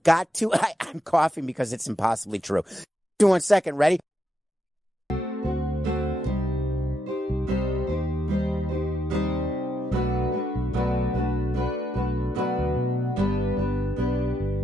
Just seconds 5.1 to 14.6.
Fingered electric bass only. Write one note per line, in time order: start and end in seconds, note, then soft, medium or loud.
5.44 6.11 D2 medium
6.26 6.92 C2 medium
7.30 7.45 C2 medium
7.49 7.82 C2 medium
7.89 9.47 D#2 medium
9.91 10.25 B1 loud
10.55 10.70 B1 loud
10.74 11.07 B1 medium
11.14 11.66 B1 loud
11.96 12.29 B1 loud
12.58 12.73 D2 medium
12.76 13.10 B2 medium
13.18 13.51 G1 medium
13.58 13.91 G1 loud
13.98 14.32 B1 medium
14.40 14.64 G1 medium